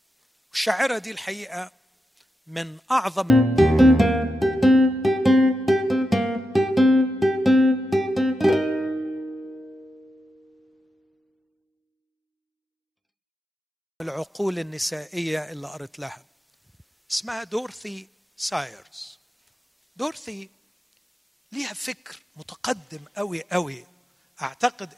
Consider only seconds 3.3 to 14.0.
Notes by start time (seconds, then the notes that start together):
3.58 D#2 G4
3.79 C4
3.99 A#3
4.42 G4
4.62 C4
5.05 G4
5.25 C4
5.68 G4
5.90 C4
6.12 A#3
6.55 G4
6.77 C4
7.22 G4
7.46 C4
7.92 G4
8.16 C4
8.40 D#4 G4
8.48 A#4
8.52 D#5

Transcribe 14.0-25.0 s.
العقول النسائية اللي قريت لها اسمها دورثي سايرز. دورثي ليها فكر متقدم قوي قوي أعتقد